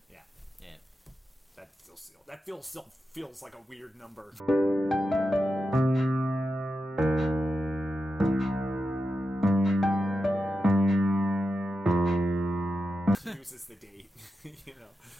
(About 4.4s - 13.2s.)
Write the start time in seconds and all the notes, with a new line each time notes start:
Already playing: G2
4.48 D4 G4 B4
4.91 G5
5.12 E5
5.32 D5
5.73 C3
6.98 D#2
8.20 C2
9.43 G2
9.83 G5
10.24 D5
10.64 G2
11.86 F2
13.08 G2